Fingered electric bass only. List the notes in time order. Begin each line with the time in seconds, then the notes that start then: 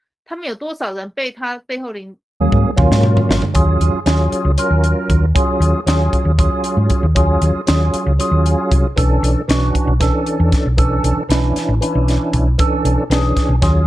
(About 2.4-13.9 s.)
2.52 G#2
2.78 D#2
2.91 G#2
3.29 G#1
3.55 D#2
3.80 D#2
3.94 muted fingered electric bass stroke
4.06 D#2
4.32 muted fingered electric bass stroke
4.45 C#2
4.71 D#2
5.10 D#2
5.60 D#2
5.87 D#2
6.25 D#2
6.77 G#2
6.90 muted fingered electric bass stroke
7.03 D#2
7.41 D#2
7.55 muted fingered electric bass stroke
7.68 D#2
7.94 muted fingered electric bass stroke
8.07 C#2
8.31 D#2
8.72 C2
8.97 B1
9.23 B1
9.49 B1
9.75 muted fingered electric bass stroke
9.87 B1
10.40 E2
10.53 muted fingered electric bass stroke
10.66 B1
11.04 B1
11.17 muted fingered electric bass stroke
11.29 B1
11.56 muted fingered electric bass stroke
11.69 A1
11.95 B1
12.33 B1
12.85 B1
13.10 B1
13.37 muted fingered electric bass stroke
13.49 B1
13.62 D#2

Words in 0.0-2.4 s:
他们有多少人被他背后灵